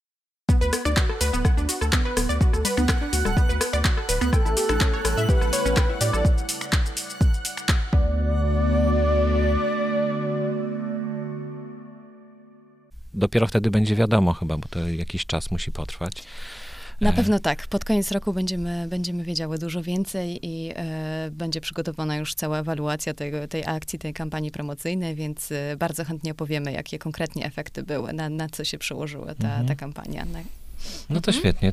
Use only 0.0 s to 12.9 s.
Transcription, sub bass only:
0, 0, Header, 1, 2, 480
1, 0, Start_track
1, 0, Key_signature, 2, "major"
1, 0, Tempo, 480000
1, 488, Time_signature, 4, 2, 24, 8
1, 12903, End_track
2, 0, Start_track
2, 0, Title_t, "Sub bass"
2, 0, Program_c, 0, 38
2, 614, Note_on_c, 0, 38, 74
2, 707, Note_off_c, 0, 38, 0
2, 854, Note_on_c, 0, 38, 79
2, 947, Note_off_c, 0, 38, 0
2, 1209, Note_on_c, 0, 38, 90
2, 1310, Note_off_c, 0, 38, 0
2, 1334, Note_on_c, 0, 26, 84
2, 1427, Note_off_c, 0, 26, 0
2, 1574, Note_on_c, 0, 38, 75
2, 1667, Note_off_c, 0, 38, 0
2, 1815, Note_on_c, 0, 38, 83
2, 1907, Note_off_c, 0, 38, 0
2, 2168, Note_on_c, 0, 26, 95
2, 2270, Note_off_c, 0, 26, 0
2, 2293, Note_on_c, 0, 38, 83
2, 2387, Note_off_c, 0, 38, 0
2, 2535, Note_on_c, 0, 38, 75
2, 2627, Note_off_c, 0, 38, 0
2, 2775, Note_on_c, 0, 38, 81
2, 2867, Note_off_c, 0, 38, 0
2, 3129, Note_on_c, 0, 38, 97
2, 3230, Note_off_c, 0, 38, 0
2, 3254, Note_on_c, 0, 26, 82
2, 3347, Note_off_c, 0, 26, 0
2, 3494, Note_on_c, 0, 38, 76
2, 3587, Note_off_c, 0, 38, 0
2, 3734, Note_on_c, 0, 38, 83
2, 3827, Note_off_c, 0, 38, 0
2, 4088, Note_on_c, 0, 26, 99
2, 4190, Note_off_c, 0, 26, 0
2, 4214, Note_on_c, 0, 38, 84
2, 4307, Note_off_c, 0, 38, 0
2, 4454, Note_on_c, 0, 33, 73
2, 4547, Note_off_c, 0, 33, 0
2, 4694, Note_on_c, 0, 33, 79
2, 4787, Note_off_c, 0, 33, 0
2, 5049, Note_on_c, 0, 33, 94
2, 5150, Note_off_c, 0, 33, 0
2, 5173, Note_on_c, 0, 45, 82
2, 5267, Note_off_c, 0, 45, 0
2, 5413, Note_on_c, 0, 33, 76
2, 5506, Note_off_c, 0, 33, 0
2, 5653, Note_on_c, 0, 33, 82
2, 5746, Note_off_c, 0, 33, 0
2, 6008, Note_on_c, 0, 45, 95
2, 6110, Note_off_c, 0, 45, 0
2, 6133, Note_on_c, 0, 33, 83
2, 6227, Note_off_c, 0, 33, 0
2, 7928, Note_on_c, 0, 38, 98
2, 9568, Note_off_c, 0, 38, 0
2, 12903, End_track
0, 0, End_of_file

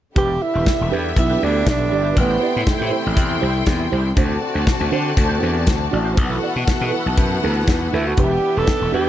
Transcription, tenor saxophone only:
0, 0, Header, 1, 2, 480
1, 0, Start_track
1, 0, Key_signature, 1, "minor"
1, 0, Tempo, 500835
1, 159, Time_signature, 4, 2, 24, 8
1, 8708, End_track
2, 0, Start_track
2, 0, Title_t, "Tenor saxophone"
2, 0, Program_c, 0, 66
2, 169, Note_on_c, 0, 67, 100
2, 408, Note_on_c, 0, 64, 92
2, 422, Note_off_c, 0, 67, 0
2, 884, Note_off_c, 0, 64, 0
2, 1138, Note_on_c, 0, 64, 92
2, 1382, Note_on_c, 0, 62, 98
2, 1396, Note_off_c, 0, 64, 0
2, 1610, Note_off_c, 0, 62, 0
2, 1627, Note_on_c, 0, 62, 88
2, 2060, Note_off_c, 0, 62, 0
2, 2103, Note_on_c, 0, 59, 80
2, 2538, Note_off_c, 0, 59, 0
2, 2589, Note_on_c, 0, 57, 68
2, 3022, Note_off_c, 0, 57, 0
2, 7613, Note_on_c, 0, 64, 72
2, 7737, Note_on_c, 0, 66, 76
2, 7751, Note_off_c, 0, 64, 0
2, 7854, Note_on_c, 0, 67, 87
2, 7868, Note_off_c, 0, 66, 0
2, 8221, Note_on_c, 0, 69, 102
2, 8235, Note_off_c, 0, 67, 0
2, 8567, Note_off_c, 0, 69, 0
2, 8574, Note_on_c, 0, 67, 88
2, 8708, Note_off_c, 0, 67, 0
2, 8708, End_track
0, 0, End_of_file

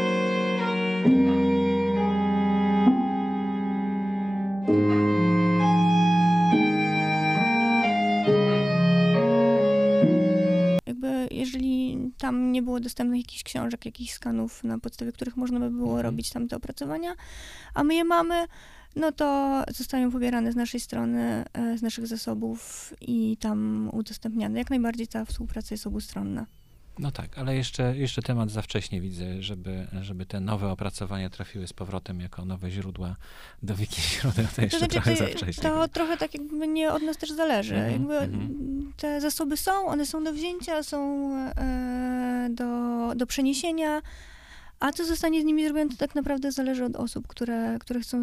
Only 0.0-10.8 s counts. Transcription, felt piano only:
0, 0, Header, 1, 2, 480
1, 0, Start_track
1, 0, Key_signature, -4, "major"
1, 0, Tempo, 909091
1, 557, Time_signature, 4, 2, 24, 8
1, 3438, Tempo, 875912
1, 5782, End_track
2, 0, Start_track
2, 0, Title_t, "Felt piano"
2, 0, Program_c, 0, 0
2, 0, Control_c, 0, 64, 127
2, 0, Note_on_c, 0, 39, 41
2, 0, Note_on_c, 0, 61, 28
2, 0, Note_on_c, 0, 66, 32
2, 0, Note_on_c, 0, 70, 35
2, 535, Note_off_c, 0, 39, 0
2, 535, Note_off_c, 0, 61, 0
2, 536, Note_off_c, 0, 66, 0
2, 537, Note_off_c, 0, 70, 0
2, 552, Note_on_c, 0, 41, 35
2, 565, Control_c, 0, 64, 0
2, 649, Control_c, 0, 64, 127
2, 1510, Note_on_c, 0, 60, 23
2, 1515, Note_on_c, 0, 65, 23
2, 1516, Note_on_c, 0, 79, 25
2, 2446, Note_off_c, 0, 41, 0
2, 2449, Note_off_c, 0, 60, 0
2, 2451, Note_off_c, 0, 65, 0
2, 2452, Note_off_c, 0, 79, 0
2, 2469, Note_on_c, 0, 44, 33
2, 2479, Control_c, 0, 64, 0
2, 2571, Control_c, 0, 64, 127
2, 3441, Note_on_c, 0, 56, 22
2, 3443, Note_on_c, 0, 63, 26
2, 3443, Note_on_c, 0, 68, 26
2, 4377, Note_off_c, 0, 44, 0
2, 4380, Note_off_c, 0, 56, 0
2, 4381, Note_off_c, 0, 63, 0
2, 4381, Note_off_c, 0, 68, 0
2, 4399, Note_on_c, 0, 37, 39
2, 4409, Control_c, 0, 64, 0
2, 4498, Control_c, 0, 64, 127
2, 5360, Note_on_c, 0, 53, 28
2, 5363, Note_on_c, 0, 63, 26
2, 5367, Note_on_c, 0, 65, 29
2, 5782, Note_off_c, 0, 37, 0
2, 5782, Note_off_c, 0, 53, 0
2, 5782, Note_off_c, 0, 63, 0
2, 5782, Note_off_c, 0, 65, 0
2, 5782, End_track
0, 0, End_of_file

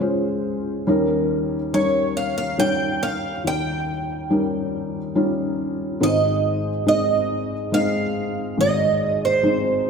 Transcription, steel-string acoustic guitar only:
0, 0, Header, 1, 2, 480
1, 0, Start_track
1, 0, Tempo, 857143
1, 483, Time_signature, 3, 2, 24, 8
1, 5542, End_track
2, 0, Start_track
2, 0, Title_t, "Steel-string acoustic guitar"
2, 0, Program_c, 0, 25
2, 975, Note_on_c, 0, 73, 72
2, 1192, Note_off_c, 0, 73, 0
2, 1214, Note_on_c, 0, 77, 79
2, 1324, Note_off_c, 0, 77, 0
2, 1331, Note_on_c, 0, 77, 75
2, 1450, Note_off_c, 0, 77, 0
2, 1453, Note_on_c, 0, 79, 88
2, 1693, Note_off_c, 0, 79, 0
2, 1695, Note_on_c, 0, 77, 84
2, 1912, Note_off_c, 0, 77, 0
2, 1945, Note_on_c, 0, 79, 82
2, 2872, Note_off_c, 0, 79, 0
2, 3378, Note_on_c, 0, 75, 84
2, 3830, Note_off_c, 0, 75, 0
2, 3855, Note_on_c, 0, 75, 75
2, 4332, Note_off_c, 0, 75, 0
2, 4334, Note_on_c, 0, 77, 82
2, 4817, Note_off_c, 0, 77, 0
2, 4819, Note_on_c, 0, 75, 84
2, 5149, Note_off_c, 0, 75, 0
2, 5179, Note_on_c, 0, 72, 73
2, 5542, Note_off_c, 0, 72, 0
2, 5542, End_track
0, 0, End_of_file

